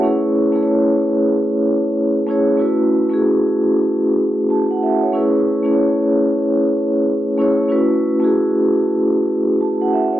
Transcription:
vibraphone
Already playing: C#5
0.02 A3 C#4 E4 G#4
0.06 B4
0.52 A3 C#4 E4 G#4
0.56 B4
0.63 C#5
2.27 A3 C#4 E4 G#4
2.31 C#5
2.57 A3 C#4 E4 F#4
2.61 B4
3.09 A3 C#4 E4 F#4
3.14 G#4
4.50 A5
4.71 F#5
4.83 E5
5.02 C#5
5.12 A3 C#4 E4 G#4
5.17 B4
5.63 A3 C#4 E4 G#4
5.67 B4
5.74 C#5
7.38 A3 C#4 E4 G#4
7.42 C#5
7.68 A3 C#4 E4 F#4
7.72 B4
8.20 A3 C#4 E4 F#4
8.24 G#4
9.61 A5
9.82 F#5
9.94 E5
10.13 C#5

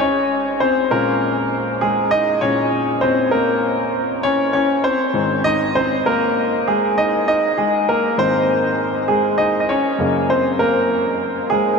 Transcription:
grand piano
0.00 C#4 C#5
0.60 C4 C5
0.91 A#2 G#3 A#3 C#4 A#4
1.81 G#3 G#4
2.11 D#4 D#5
2.41 A#2 G#3 C#4 C#5
3.01 C4 C5
3.31 A#3 A#4
4.23 C#4 C#5
4.53 C#4 C#5
4.84 C4 C5
5.14 G#2 D#3 C4
5.44 D#4 D#5
5.75 C4 C5
6.06 A#3 A#4
6.68 G#3 G#4
6.98 D#4 D#5
7.28 D#4 D#5
7.58 G#3 G#4
7.89 A#3 A#4
8.18 G#2 D#3 C4 C5
9.08 G#3 G#4
9.38 D#4 D#5
9.60 D#5
9.69 C#4 C#5
9.99 F#2 C#3 A#3
10.30 C4 C5
10.59 A#3 A#4
11.50 G#3 G#4

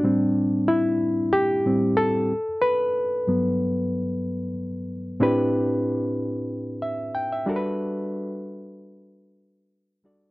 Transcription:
reed electric piano
Already playing: D4
0.03 A2 G3 C4
0.68 E4
1.33 G4
1.66 A2 G3 C4
1.97 A4
2.62 B4
3.27 G2 F#3 B3
5.20 A2 C4 D4 E4 G4 B4
6.82 E5
7.15 G5
7.32 E5
7.46 G3 D4 F#4 A4 A#4
7.56 B4
10.04 G3 D4 F#4 A4 D5

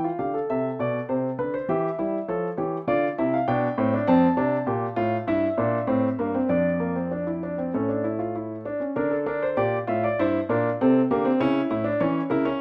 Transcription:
grand piano
0.04 F4
0.19 D3 G4 F5
0.34 A4
0.50 C3 E5
0.79 B2 D5
1.09 C3 C5
1.39 D3 B4
1.54 C5
1.69 E3 G4 E5
1.99 G3 E4
2.28 F3 A4 C#5
2.57 E3 G4 C#5
2.87 D3 F4 D5
3.18 C3 E4 E5
3.34 F5
3.48 B2 D4 G5
3.78 A2 C4
3.94 D4
4.07 F2 C4 A5
4.37 C3 D4
4.66 A#2 G4
4.96 A2 F4
5.27 G2 E4 E5
5.58 A#2 D4
5.87 A2 C4
6.19 G2 A#3
6.35 C4
6.49 F2 D4 D5
6.80 A#3
6.96 C4
7.11 D4
7.27 E4
7.43 D4
7.58 C4
7.74 A2 C#4 A4
7.89 D4
8.04 E4
8.19 F4
8.35 E4
8.65 D4
8.80 C#4
8.96 D3 D4 A#4
9.11 A4
9.26 D4 A#4
9.42 C5
9.57 A#2 G4 D5
9.87 A2 F4 E5
10.04 D5
10.19 G2 E4 C5
10.49 A#2 D4 A#4
10.81 C3 C4 A4
11.11 D3 A#3 G4
11.25 C4
11.40 C#3 C#4 E4
11.71 A2 E4
11.84 D4
12.00 E3 C#4 C#5
12.30 C#3 E4 A#4
12.45 C#4

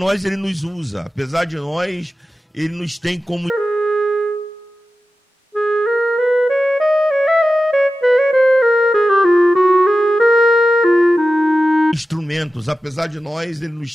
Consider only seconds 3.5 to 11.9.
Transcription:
clarinet
3.58 G#4
5.55 G#4
5.87 A#4
6.18 B4
6.49 C#5
6.80 D#5
7.11 C#5
7.28 E5
7.42 D#5
7.73 C#5
8.03 B4
8.19 C#5
8.33 C5
8.62 A#4
8.94 G#4
9.10 G4
9.25 F4
9.55 F#4
9.87 G#4
10.20 A#4
10.85 F4
11.17 D#4

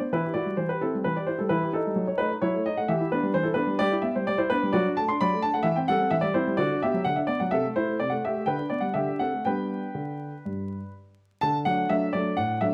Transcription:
grand piano
0.00 B3 C5
0.12 E3 E4 B4
0.25 G4
0.34 E4 F#4 D5
0.46 G3
0.57 E3 C5
0.69 G4 B4
0.81 C4 E4 A4
0.95 G3
1.04 E3 B4
1.16 G4 D5
1.26 E4 C5
1.39 G3 A4
1.49 E3 E4 B4
1.63 G4
1.73 D#4 E4 A4
1.86 G3
1.96 F#3
2.07 D#4 C#5
2.18 A3 D#4 B4
2.42 F#3 E4 C#5
2.55 A3
2.66 D#4 D#5
2.77 A3 F#5
2.88 E3 G4 E5
3.01 E4
3.12 B3 D4 B4
3.23 G3
3.34 E3 C5
3.43 E4 A4
3.54 B3 D4 B4
3.67 G3
3.79 G3 G4 D5
3.92 E4
4.02 B3 E5
4.16 G3 C5
4.27 G3 D5
4.38 E4 C5
4.50 B3 D4 B4
4.63 G3
4.73 F#3 F#4 D5
4.86 D4
4.97 A3 A5
5.08 D4 C6
5.21 F#3 D5 B5
5.33 A3
5.42 D4 A5
5.54 A3 F#5
5.63 E3 E5
5.76 C4 G5
5.88 G3 A4 F#5
6.00 C4
6.11 E3 E5
6.21 G3 D5
6.34 C4 E4 C5
6.47 G3
6.57 D3 F#4 D5
6.71 D4
6.82 B3 G4 E5
6.94 F#3
7.04 D3 F#5
7.16 D4 E5
7.27 B3 D5
7.40 F#3 F#5
7.51 C3 A4 E5
7.64 A3
7.76 A3 E4 C5
7.88 A3
8.00 C3 D5
8.10 A3 F#5
8.25 A3 G4 E5
8.36 A3
8.46 D3 B4 G5
8.58 D4
8.70 B3 D5
8.80 G3 F#5
8.94 D3 G4 E5
9.08 D4
9.19 C4 A4 F#5
9.33 A3
9.45 G3 B3 D4 B4 G5
9.95 D3
10.45 G2
11.41 D3 A5
11.65 F#3 A3 D4 F#5
11.89 F#3 A3 D4 E5
12.13 F#3 A3 D4 D5
12.37 A2 F#5
12.61 F#3 A3 D4 E5

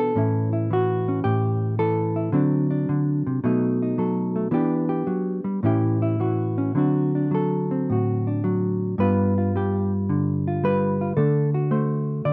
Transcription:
hollow-body jazz guitar
Already playing: B2 E3 B3 D4
0.00 A4
0.15 A2 E3 C#4 E4
0.53 E4
0.71 E3 F#4
1.08 C#4
1.24 A2 G4
1.79 E3 A4
2.16 E4
2.32 D3 F#3 C4 D4
2.71 D4
2.89 D3
3.27 C3
3.44 B2 F#3 A3 D#4
3.82 D#4
3.98 F#3 A4
4.36 A3
4.51 E3 B3 D4 G4
4.89 G4
5.07 F#3
5.44 G3
5.63 A2 E3 C#4 E4 G4
6.02 E4
6.20 E3 F#4
6.58 C#4
6.75 D3 F#3 C4 D4 F#4
7.15 D4
7.31 F#3 A4
7.71 C4
7.90 A2 F#4
8.27 D4
8.44 F#3
8.98 G2 G3 B3 F4 B4
9.38 F4
9.56 G3 G4
10.09 D3
10.48 F4
10.64 G3 B4
11.01 F4
11.17 D3 A3 D4 A4
11.54 F#4
11.71 A3 C5
12.25 D3 D5

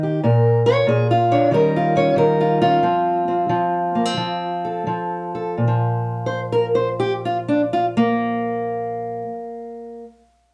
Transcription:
steel-string acoustic guitar
Already playing: D#3 D#4
0.03 G4
0.23 A#2 A#4
0.66 F4 C#5
0.87 A#2 G#4
1.11 F4
1.31 D4 C#5
1.51 D#3 G3 C#4 G4 A#4
1.76 F4
1.96 C#4 C#5
2.16 D#3 A#4
2.41 F4
2.62 C#4 F4
2.83 F3 C4
3.28 C4
3.49 F3
3.95 A#3
4.05 C4
4.17 F3
4.65 A4
4.87 F3
5.35 A4
5.57 A#2
5.68 F3
6.26 C5
6.52 A#4
6.75 C5
7.00 G4
7.25 F4
7.48 D4
7.73 F4
7.97 A#3

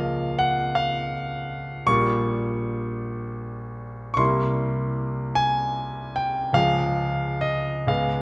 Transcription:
grand piano
Already playing: C#2 F3 A#3 F4 F5
0.39 F#5
0.75 F5
1.86 A#1 G3 A#3 F4 C#6
4.14 C2 G3 C6 C#6
4.18 A#3 E4
5.35 G#5
6.16 G5
6.53 C#2 F3 G#3 G#4 F5
7.41 D#5
7.87 C#2 G#3 B3 G#4 F5

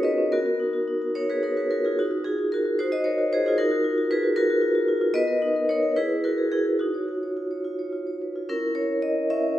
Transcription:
vibraphone
Already playing: B3 C#4 D#4 F4 F#4 G#4 A#4 B4 C#5
0.03 C#4 B4 D#5
0.18 C#4
0.32 B3 F#4 A#4
0.46 F#4
0.60 D#4
0.73 F#4
0.88 D#4
1.02 F#4
1.15 D#4 A#4 C#5
1.29 F#4 G#4 B4
1.43 D#4 A#4 C#5
1.57 F#4 G#4 B4
1.71 F4 F#4 A#4
1.84 D#4 F4 G#4
1.99 D#4 F#4
2.11 F#4
2.24 D#4 F4 G#4
2.38 F#4
2.52 D#4 F#4 A#4
2.65 F#4
2.79 D#4 F#4 C5
2.92 F#4 C5 D#5
3.04 D#4 A#4 C#5
3.18 F#4
3.33 F4 G#4 C5
3.46 D#4 F4 G#4
3.58 D#4 F#4 A#4
3.71 F#4
3.84 F4
3.98 F#4
4.11 F4 G#4 B4
4.23 F#4
4.36 F4 F#4 A#4
4.50 F#4
4.62 F4
4.75 F#4
4.88 F4
5.01 F4
5.14 B3 B4 D#5
5.28 A#4
5.42 D#4
5.56 A#4
5.69 D#4 A#4 C#5
5.83 A#4
5.96 E4 G#4 B4
6.09 G#4
6.24 E4 F#4 A#4
6.38 G#4
6.52 E4 G#4
6.66 G#4
6.79 D#4 F#4
6.94 C#5
7.08 F4
7.23 C#5
7.37 F4
7.51 C#5
7.64 F4
7.79 C#5
7.93 F4
8.07 C#5
8.22 B4
8.36 F4
8.49 C#4 E4 A#4
8.75 C#5
9.02 D#5
9.30 C#4 E4 A#4 E5

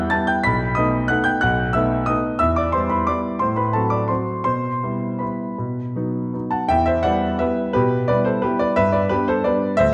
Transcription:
grand piano
Already playing: E2 G3 B3 E4 F#5 G5 F#6 G6
0.10 G3 B3 E4 A5 A6
0.27 G5 G6
0.44 B1 B5 B6
0.75 A3 B3 D#4 D#5 D#6
1.08 A3 B3 D#4 F#5 F#6
1.24 G5 G6
1.41 B1 F#5 F#6
1.73 A3 B3 D#4 E5 E6
2.06 A3 B3 D#4 D#5 D#6
2.39 E2 E5 E6
2.56 D5 D6
2.72 G3 B3 E4 C5 C6
2.90 B4 B5
3.07 G3 B3 E4 D5 D6
3.39 A2 C5 C6
3.56 B4 B5
3.73 F#3 C4 F#4 A4 A5
3.90 D5 D6
4.08 F#3 C4 F#4 C5 C6
4.44 B2 C5 C6
4.83 G3 B3 E4
5.19 G3 B3 E4 B4 B5
5.58 B2
5.96 F#3 B3 D#4
6.33 F#3 B3 D#4
6.51 F#5 A5
6.69 E2 E5 G5
6.86 C5 E5
7.03 G3 B3 E4 D5 F#5
7.39 G3 B3 E4 B4 E5
7.73 B2 G4 B4
8.08 G3 B3 E4 B4 D5
8.25 A4 C5
8.42 G3 B3 E4 G4 B4
8.59 B4 D5
8.76 G2 B4 E5
8.92 B4 D5
9.09 G3 B3 D4 G4 B4
9.28 A4 C5
9.44 G3 B3 D4 B4 D5
9.77 D2 C5 E5

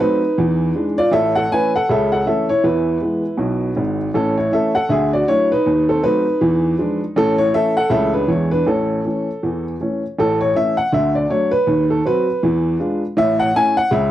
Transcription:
upright piano
0.00 F#3 A3 C4 D#4 B4
0.38 E2 E3
0.75 E3 G#3 D4
0.98 F4 D5
1.11 A1 A2 A4 E5
1.35 A4 F#5
1.52 E3 A3 C#4 B4 G#5
1.76 A4 F#5
1.89 C#2 C#3 A4 E5
2.12 A4 F#5
2.26 E3 A3 C#4 A4 E5
2.49 E4 C#5
2.64 E2 E3 E4 B4
3.01 E3 G#3 B3
3.37 B1 B2
3.76 G#1 G#2
4.14 A1 A2 C#4 A4
4.37 E4 C#5
4.52 E3 A3 C#4 A4 E5
4.75 A4 F#5
4.89 D2 D3 G#4 E5
5.13 F#4 D5
5.28 F#3 A3 D4 E4 C#5
5.52 D#4 B4
5.66 D#2 D#3
5.89 C4 A4
6.03 F#3 A3 C4 D#4 B4
6.41 E2 E3
6.79 F3 G#3 D4
7.16 A1 A2 C#4 A4
7.38 E4 C#5
7.53 E3 A3 C#4 A4 E5
7.77 A4 F#5
7.90 C#2 C#3 E3 A3 C#4 A4 E5
8.14 D4 B4
8.27 E2 E3 G#3 D4 E4 C#5
8.51 D4 B4
8.67 A1 A2 C#4 A4
9.05 E3 A3 C#4
9.43 E2 E3
9.81 E3 A3 C#4
10.19 A1 A2 A4
10.41 C#5
10.55 E3 A3 C#4 E5
10.77 F#5
10.92 D2 D3 E5
11.15 D5
11.30 F#3 A3 D4 C#5
11.51 B4
11.67 D#2 D#3
11.90 A4
12.05 F#3 C4 F#4 B4
12.43 E2 E3
12.80 G#3 D4 F4
13.17 A1 A2 E5
13.40 F#5
13.54 A3 C#4 E4 G#5
13.77 F#5
13.91 C#2 C#3 E5

